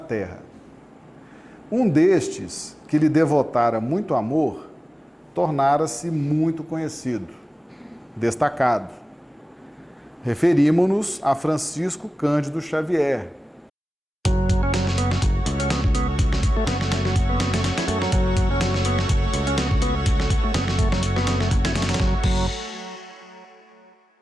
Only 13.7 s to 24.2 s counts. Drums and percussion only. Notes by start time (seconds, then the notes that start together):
14.25 kick, closed hi-hat
14.49 kick, closed hi-hat
14.74 snare, closed hi-hat
14.87 snare
14.98 closed hi-hat
15.11 snare
15.22 kick, closed hi-hat
15.46 closed hi-hat
15.60 closed hi-hat
15.70 snare, closed hi-hat
15.84 kick
15.95 closed hi-hat
16.19 kick, closed hi-hat
16.33 snare
16.43 kick, closed hi-hat
16.67 snare, closed hi-hat
16.81 snare
16.92 snare, closed hi-hat
17.05 snare
17.16 kick, closed hi-hat
17.40 snare, closed hi-hat
17.54 snare, closed hi-hat
17.64 snare, closed hi-hat
17.78 snare, closed hi-hat
17.88 closed hi-hat
18.02 snare
18.12 kick, closed hi-hat
18.37 kick, closed hi-hat
18.61 snare, closed hi-hat
18.74 snare
18.85 closed hi-hat
18.99 snare
19.09 kick, closed hi-hat
19.34 closed hi-hat
19.47 closed hi-hat
19.58 snare, closed hi-hat
19.71 kick
19.82 closed hi-hat
20.06 kick, closed hi-hat
20.20 snare
20.30 kick, closed hi-hat
20.54 snare, closed hi-hat
20.68 snare
20.79 kick, closed hi-hat
20.92 snare
21.03 closed hi-hat
21.16 snare
21.27 snare, closed hi-hat
21.41 snare
21.51 kick, closed hi-hat
21.65 snare, closed hi-hat
21.75 snare, closed hi-hat
21.82 snare, closed hi-hat
21.89 snare, closed hi-hat
21.94 snare, closed hi-hat
22.00 kick, snare
22.24 kick, crash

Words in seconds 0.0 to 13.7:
terra. Um destes, que lhe devotara muito amor, tornara-se muito conhecido, destacado. Referimos-nos a Francisco Cândido Xavier,